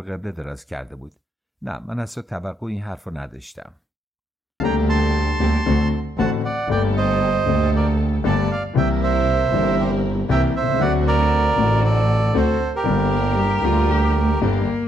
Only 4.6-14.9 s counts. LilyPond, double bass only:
\new Staff \with { instrumentName = "Double bass" } { \clef bass \time 4/4 \key g \minor \tempo 4 = 116 d,4. d,8 d,8 r8 a,,8 r8 | g,,4. d,4. g,,8 r8 | c,4. g,,4. c,8 c,8 | d,4. a,,4. d,8 r8 |
g,,4. d,4. g,,8 r8 | }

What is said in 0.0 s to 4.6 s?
به قبله دراز کرده بود. نه من تو توقع این حرف رو نداشتم.